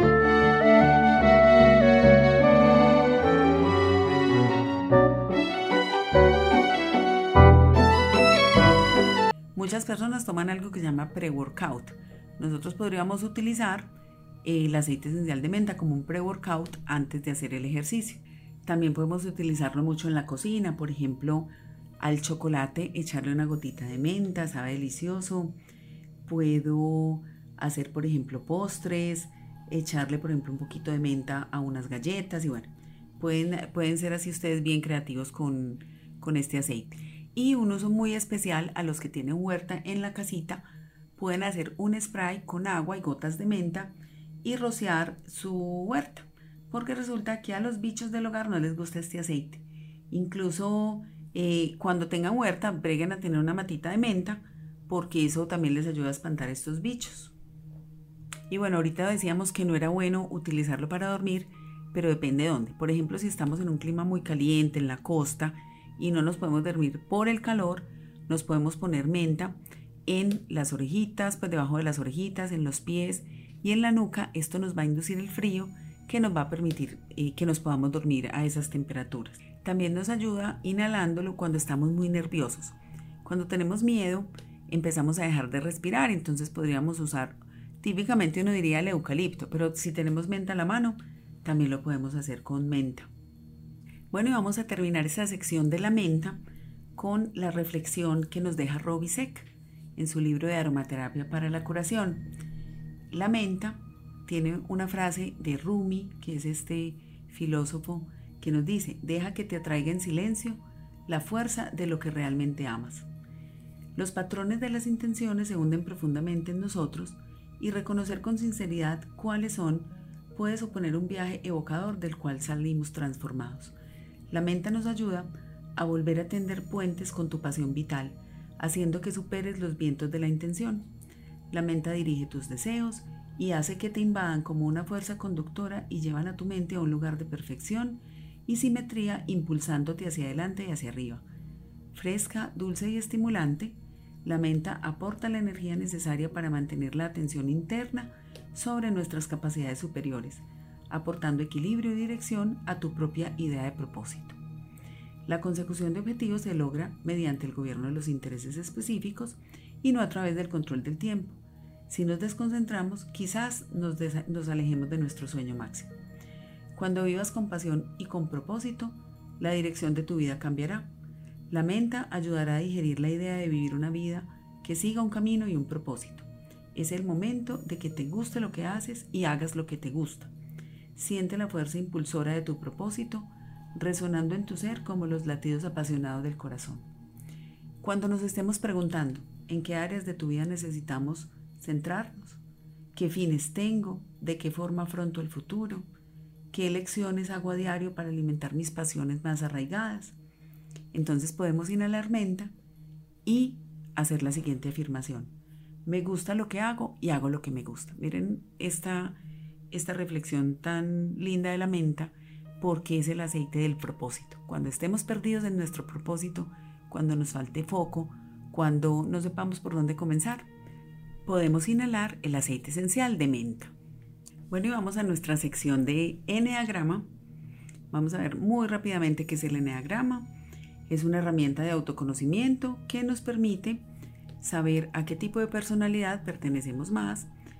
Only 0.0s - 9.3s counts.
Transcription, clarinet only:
0.03 0.63 A4 medium
0.62 0.82 E5 medium
0.81 1.21 F#5 medium
1.22 1.83 E5 medium
1.81 2.02 C#5 medium
2.02 2.41 C#5 medium
2.43 3.02 D5 medium
3.03 3.25 B4 medium
3.23 3.46 A4 medium
3.44 3.64 G4 soft
3.65 4.09 G4 medium
4.08 4.50 F#4 soft
5.33 5.54 E4 soft
5.53 5.71 F#4 soft
5.72 5.81 B4 medium
5.92 6.02 G4 soft
6.13 6.33 F#4 soft
6.34 6.53 G4 medium
6.55 6.64 F#4 soft
6.75 6.95 E4 medium
6.96 7.36 F#4 soft
7.77 8.00 A4 medium
7.98 8.17 B4 medium
8.19 8.39 E5 medium
8.37 8.57 C#5 medium
8.58 9.19 B4 medium
9.18 9.31 A4 medium

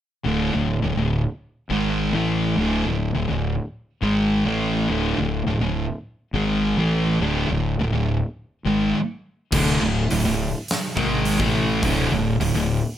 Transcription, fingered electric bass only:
0.26 0.52 D1 medium
0.54 0.81 D1 medium
0.84 0.96 D1 medium
0.97 1.24 D1 medium
1.70 2.11 G#1 medium
2.13 2.54 A1 medium
2.56 2.84 D1 medium
2.86 3.13 D1 medium
3.15 3.29 D1 medium
3.30 3.57 D1 medium
4.02 4.43 G#1 medium
4.46 4.86 A1 medium
4.89 5.16 D1 medium
5.18 5.45 D1 medium
5.47 5.60 D1 medium
5.60 5.88 D1 medium
6.34 6.74 G#1 loud
6.77 7.18 A1 medium
7.21 7.48 D1 medium
7.50 7.77 D1 medium
7.79 7.93 D1 medium
7.94 8.20 D1 medium
8.66 8.93 G#1 medium
9.53 9.79 D1 loud
9.82 10.08 D1 medium
10.11 10.24 D1 medium
10.25 10.52 D1 medium
10.97 11.37 G#1 loud
11.40 11.80 A1 medium
11.83 12.10 D1 medium
12.12 12.38 D1 medium
12.40 12.53 D1 medium
12.54 12.81 D1 medium

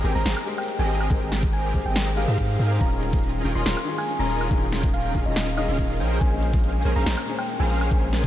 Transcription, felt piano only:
0.00 0.03 G#3 medium
0.00 0.43 G#3 medium
0.00 0.44 G4 medium
0.00 0.05 A#4 medium
0.00 0.05 C5 loud
0.00 1.10 G5 medium
0.05 0.45 A#4 medium
0.05 0.45 C5 medium
0.45 1.07 G#3 medium
0.45 1.08 G4 medium
0.45 1.08 A#4 medium
0.49 1.09 C5 loud
1.09 1.71 G#3 medium
1.09 1.72 A#4 medium
1.09 1.72 G5 medium
1.13 1.73 C5 loud
1.73 2.13 G#3 medium
1.73 2.14 G4 medium
1.73 2.15 A#4 medium
1.73 2.15 C5 medium
2.15 2.77 G#3 medium
2.15 2.78 G4 medium
2.15 2.79 A#4 medium
2.19 2.79 C5 loud
2.78 3.41 D#3 medium
2.78 3.42 C#4 medium
2.78 3.42 F4 medium
2.82 3.43 G#4 loud
3.43 3.83 D#3 medium
3.43 3.85 C#4 medium
3.43 3.85 F4 medium
3.43 3.85 G#4 medium
3.85 4.47 D#3 loud
3.85 4.48 C#4 medium
3.85 4.49 F4 medium
3.89 4.49 G#4 loud
4.49 5.11 D#3 medium
4.49 5.12 C#4 medium
4.49 5.13 F4 medium
4.53 5.13 G#4 loud
5.14 5.54 D#3 medium
5.14 5.55 C#4 medium
5.14 5.55 F4 medium
5.14 5.55 G#4 medium
5.57 5.98 D#3 medium
5.57 5.99 C#4 medium
5.57 5.99 F4 medium
5.57 5.99 G#4 loud
6.19 6.82 A#2 medium
6.19 6.82 G#3 medium
6.19 6.83 C#4 medium
6.19 6.84 C5 loud
6.84 7.24 A#2 medium
6.84 7.25 G#3 medium
6.84 7.25 C#4 medium
6.84 7.26 C5 medium
7.25 7.88 A#2 loud
7.25 7.89 G#3 medium
7.25 7.89 C#4 medium
7.25 7.90 C5 loud
7.90 8.27 A#2 medium
7.90 8.27 G#3 medium
7.90 8.27 C#4 medium
7.90 8.27 C5 loud

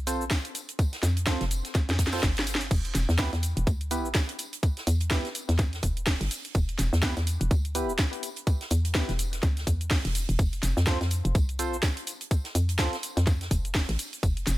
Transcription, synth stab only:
0.07 0.25 C4 medium
0.07 0.25 F4 medium
0.07 0.25 A4 medium
0.07 0.25 C5 medium
1.27 1.45 C4 medium
1.27 1.45 F4 medium
1.27 1.45 A4 medium
1.27 1.45 C5 medium
2.13 2.22 C4 loud
2.13 2.22 F4 medium
2.13 2.22 A4 medium
2.13 2.22 C5 loud
3.19 3.31 B3 medium
3.19 3.31 E4 medium
3.19 3.31 G4 medium
3.19 3.31 B4 medium
3.91 4.09 B3 medium
3.91 4.09 E4 medium
3.91 4.09 G4 medium
3.91 4.09 B4 medium
5.11 5.29 B3 medium
5.11 5.29 E4 medium
5.11 5.29 G4 medium
5.11 5.29 B4 medium
7.03 7.15 B3 medium
7.03 7.15 E4 medium
7.03 7.15 G4 medium
7.03 7.15 B4 medium
7.75 7.93 B3 medium
7.75 7.93 E4 medium
7.75 7.93 G4 medium
7.75 7.93 B4 medium
8.95 9.13 B3 medium
8.95 9.13 E4 medium
8.95 9.13 G4 medium
8.95 9.13 B4 medium
10.87 10.99 C4 medium
10.87 10.99 F4 medium
10.87 10.99 A4 medium
10.87 10.99 C5 medium
11.59 11.77 C4 medium
11.59 11.77 F4 medium
11.59 11.77 A4 medium
11.59 11.77 C5 medium
12.79 12.97 C4 medium
12.79 12.97 F4 medium
12.79 12.97 A4 medium
12.79 12.97 C5 medium

